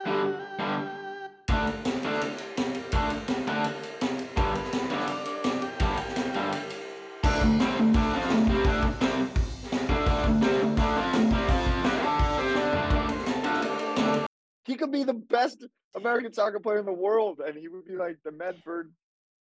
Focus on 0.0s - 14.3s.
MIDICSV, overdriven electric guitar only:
0, 0, Header, 1, 3, 480
1, 0, Start_track
1, 0, Tempo, 359281
1, 73, Time_signature, 4, 2, 24, 8
1, 7753, Tempo, 355450
1, 19180, End_track
2, 0, Start_track
2, 0, Title_t, "Overdriven electric guitar"
2, 0, Program_c, 0, 29
2, 77, Note_on_c, 0, 43, 74
2, 85, Note_on_c, 0, 50, 99
2, 94, Note_on_c, 0, 55, 97
2, 268, Note_off_c, 0, 43, 0
2, 272, Note_off_c, 0, 50, 0
2, 276, Note_off_c, 0, 55, 0
2, 787, Note_on_c, 0, 43, 93
2, 799, Note_on_c, 0, 50, 98
2, 805, Note_on_c, 0, 55, 90
2, 983, Note_off_c, 0, 43, 0
2, 989, Note_off_c, 0, 50, 0
2, 993, Note_off_c, 0, 55, 0
2, 1997, Note_on_c, 0, 50, 89
2, 2014, Note_on_c, 0, 57, 91
2, 2017, Note_on_c, 0, 62, 88
2, 2190, Note_off_c, 0, 50, 0
2, 2198, Note_off_c, 0, 57, 0
2, 2200, Note_off_c, 0, 62, 0
2, 2735, Note_on_c, 0, 50, 84
2, 2744, Note_on_c, 0, 57, 98
2, 2749, Note_on_c, 0, 62, 99
2, 2919, Note_off_c, 0, 50, 0
2, 2924, Note_off_c, 0, 57, 0
2, 2926, Note_off_c, 0, 62, 0
2, 3926, Note_on_c, 0, 50, 80
2, 3933, Note_on_c, 0, 57, 88
2, 3941, Note_on_c, 0, 62, 95
2, 4115, Note_off_c, 0, 50, 0
2, 4119, Note_off_c, 0, 57, 0
2, 4123, Note_off_c, 0, 62, 0
2, 4642, Note_on_c, 0, 50, 92
2, 4644, Note_on_c, 0, 57, 79
2, 4659, Note_on_c, 0, 62, 98
2, 4833, Note_off_c, 0, 50, 0
2, 4834, Note_off_c, 0, 57, 0
2, 4842, Note_off_c, 0, 62, 0
2, 5830, Note_on_c, 0, 43, 76
2, 5833, Note_on_c, 0, 50, 105
2, 5854, Note_on_c, 0, 55, 98
2, 6026, Note_off_c, 0, 43, 0
2, 6028, Note_off_c, 0, 50, 0
2, 6038, Note_off_c, 0, 55, 0
2, 6552, Note_on_c, 0, 43, 81
2, 6561, Note_on_c, 0, 50, 97
2, 6570, Note_on_c, 0, 55, 92
2, 6746, Note_off_c, 0, 43, 0
2, 6751, Note_off_c, 0, 50, 0
2, 6755, Note_off_c, 0, 55, 0
2, 7753, Note_on_c, 0, 43, 80
2, 7769, Note_on_c, 0, 50, 82
2, 7771, Note_on_c, 0, 55, 92
2, 7946, Note_off_c, 0, 43, 0
2, 7954, Note_off_c, 0, 50, 0
2, 7954, Note_off_c, 0, 55, 0
2, 8499, Note_on_c, 0, 43, 80
2, 8504, Note_on_c, 0, 50, 92
2, 8511, Note_on_c, 0, 55, 91
2, 8679, Note_off_c, 0, 43, 0
2, 8682, Note_off_c, 0, 50, 0
2, 8686, Note_off_c, 0, 55, 0
2, 9694, Note_on_c, 0, 50, 99
2, 9713, Note_on_c, 0, 57, 95
2, 9713, Note_on_c, 0, 62, 101
2, 9918, Note_off_c, 0, 50, 0
2, 9927, Note_off_c, 0, 57, 0
2, 9927, Note_off_c, 0, 62, 0
2, 9946, Note_on_c, 0, 57, 80
2, 9950, Note_on_c, 0, 50, 71
2, 10123, Note_off_c, 0, 57, 0
2, 10125, Note_off_c, 0, 50, 0
2, 10185, Note_on_c, 0, 48, 80
2, 10192, Note_on_c, 0, 55, 86
2, 10202, Note_on_c, 0, 60, 102
2, 10402, Note_off_c, 0, 48, 0
2, 10406, Note_off_c, 0, 55, 0
2, 10411, Note_off_c, 0, 60, 0
2, 10425, Note_on_c, 0, 50, 55
2, 10429, Note_on_c, 0, 57, 79
2, 10601, Note_off_c, 0, 50, 0
2, 10603, Note_off_c, 0, 57, 0
2, 10657, Note_on_c, 0, 50, 96
2, 10671, Note_on_c, 0, 57, 91
2, 10675, Note_on_c, 0, 62, 110
2, 10878, Note_off_c, 0, 50, 0
2, 10884, Note_off_c, 0, 57, 0
2, 10887, Note_off_c, 0, 62, 0
2, 10905, Note_on_c, 0, 53, 88
2, 10922, Note_on_c, 0, 60, 98
2, 10929, Note_on_c, 0, 65, 94
2, 11121, Note_off_c, 0, 53, 0
2, 11129, Note_off_c, 0, 60, 0
2, 11133, Note_off_c, 0, 65, 0
2, 11156, Note_on_c, 0, 50, 62
2, 11166, Note_on_c, 0, 57, 71
2, 11325, Note_off_c, 0, 50, 0
2, 11330, Note_off_c, 0, 57, 0
2, 11387, Note_on_c, 0, 48, 95
2, 11391, Note_on_c, 0, 55, 91
2, 11406, Note_on_c, 0, 60, 97
2, 11601, Note_off_c, 0, 48, 0
2, 11603, Note_off_c, 0, 55, 0
2, 11610, Note_off_c, 0, 60, 0
2, 11610, Note_on_c, 0, 50, 99
2, 11621, Note_on_c, 0, 57, 105
2, 11627, Note_on_c, 0, 62, 103
2, 11831, Note_off_c, 0, 50, 0
2, 11837, Note_off_c, 0, 57, 0
2, 11840, Note_off_c, 0, 62, 0
2, 12084, Note_on_c, 0, 48, 87
2, 12093, Note_on_c, 0, 55, 96
2, 12100, Note_on_c, 0, 60, 87
2, 12308, Note_off_c, 0, 48, 0
2, 12312, Note_off_c, 0, 55, 0
2, 12315, Note_off_c, 0, 60, 0
2, 13277, Note_on_c, 0, 50, 97
2, 13287, Note_on_c, 0, 57, 93
2, 13297, Note_on_c, 0, 62, 120
2, 13502, Note_off_c, 0, 50, 0
2, 13506, Note_off_c, 0, 57, 0
2, 13511, Note_off_c, 0, 62, 0
2, 13516, Note_on_c, 0, 50, 93
2, 13526, Note_on_c, 0, 57, 103
2, 13531, Note_on_c, 0, 62, 101
2, 13735, Note_off_c, 0, 50, 0
2, 13745, Note_off_c, 0, 57, 0
2, 13748, Note_off_c, 0, 62, 0
2, 13751, Note_on_c, 0, 50, 71
2, 13760, Note_on_c, 0, 57, 79
2, 13937, Note_off_c, 0, 50, 0
2, 13942, Note_off_c, 0, 57, 0
2, 13978, Note_on_c, 0, 48, 87
2, 13989, Note_on_c, 0, 55, 102
2, 14002, Note_on_c, 0, 60, 88
2, 14211, Note_off_c, 0, 48, 0
2, 14216, Note_off_c, 0, 55, 0
2, 14223, Note_off_c, 0, 60, 0
2, 14240, Note_on_c, 0, 50, 67
2, 14250, Note_on_c, 0, 57, 71
2, 14421, Note_off_c, 0, 50, 0
2, 14426, Note_off_c, 0, 57, 0
2, 14466, Note_on_c, 0, 50, 94
2, 14481, Note_on_c, 0, 57, 109
2, 14491, Note_on_c, 0, 62, 104
2, 14694, Note_off_c, 0, 50, 0
2, 14702, Note_off_c, 0, 57, 0
2, 14707, Note_off_c, 0, 62, 0
2, 14725, Note_on_c, 0, 53, 96
2, 14731, Note_on_c, 0, 60, 105
2, 14751, Note_on_c, 0, 65, 112
2, 14944, Note_off_c, 0, 53, 0
2, 14947, Note_off_c, 0, 60, 0
2, 14957, Note_off_c, 0, 65, 0
2, 14976, Note_on_c, 0, 50, 64
2, 14985, Note_on_c, 0, 57, 66
2, 15149, Note_off_c, 0, 50, 0
2, 15153, Note_off_c, 0, 57, 0
2, 15199, Note_on_c, 0, 48, 97
2, 15214, Note_on_c, 0, 55, 107
2, 15218, Note_on_c, 0, 60, 106
2, 15421, Note_off_c, 0, 48, 0
2, 15428, Note_off_c, 0, 55, 0
2, 15430, Note_off_c, 0, 60, 0
2, 15432, Note_on_c, 0, 53, 94
2, 15444, Note_on_c, 0, 60, 101
2, 15458, Note_on_c, 0, 65, 107
2, 15898, Note_off_c, 0, 53, 0
2, 15904, Note_off_c, 0, 60, 0
2, 15910, Note_on_c, 0, 55, 89
2, 15911, Note_off_c, 0, 65, 0
2, 15924, Note_on_c, 0, 62, 89
2, 15926, Note_on_c, 0, 67, 93
2, 16149, Note_off_c, 0, 55, 0
2, 16149, Note_off_c, 0, 62, 0
2, 16149, Note_on_c, 0, 62, 99
2, 16154, Note_on_c, 0, 69, 92
2, 16172, Note_off_c, 0, 67, 0
2, 16172, Note_on_c, 0, 74, 101
2, 16618, Note_off_c, 0, 62, 0
2, 16620, Note_off_c, 0, 69, 0
2, 16627, Note_on_c, 0, 60, 83
2, 16629, Note_off_c, 0, 74, 0
2, 16638, Note_on_c, 0, 67, 108
2, 16640, Note_on_c, 0, 72, 96
2, 16855, Note_off_c, 0, 60, 0
2, 16860, Note_on_c, 0, 62, 90
2, 16862, Note_off_c, 0, 67, 0
2, 16863, Note_off_c, 0, 72, 0
2, 16878, Note_on_c, 0, 69, 91
2, 16886, Note_on_c, 0, 74, 97
2, 17094, Note_off_c, 0, 62, 0
2, 17102, Note_off_c, 0, 69, 0
2, 17107, Note_off_c, 0, 74, 0
2, 17125, Note_on_c, 0, 50, 89
2, 17139, Note_on_c, 0, 57, 88
2, 17151, Note_on_c, 0, 62, 89
2, 17347, Note_off_c, 0, 50, 0
2, 17354, Note_off_c, 0, 57, 0
2, 17360, Note_off_c, 0, 62, 0
2, 17363, Note_on_c, 0, 50, 83
2, 17385, Note_on_c, 0, 57, 98
2, 17390, Note_on_c, 0, 62, 90
2, 17545, Note_off_c, 0, 50, 0
2, 17557, Note_off_c, 0, 57, 0
2, 17559, Note_off_c, 0, 62, 0
2, 18064, Note_on_c, 0, 50, 88
2, 18078, Note_on_c, 0, 57, 92
2, 18083, Note_on_c, 0, 62, 84
2, 18258, Note_off_c, 0, 50, 0
2, 18265, Note_off_c, 0, 57, 0
2, 18268, Note_off_c, 0, 62, 0
2, 18798, Note_on_c, 0, 50, 97
2, 18800, Note_on_c, 0, 57, 96
2, 18818, Note_on_c, 0, 62, 92
2, 18988, Note_off_c, 0, 50, 0
2, 18989, Note_off_c, 0, 57, 0
2, 18998, Note_off_c, 0, 62, 0
2, 19180, End_track
3, 0, Start_track
3, 0, Title_t, "Muted overdriven electric guitar strokes"
3, 11850, Note_on_c, 9, 29, 72
3, 11985, Note_off_c, 9, 29, 0
3, 19180, End_track
0, 0, End_of_file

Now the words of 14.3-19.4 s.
he could be the best American soccer player in the world, and he would be like the Medford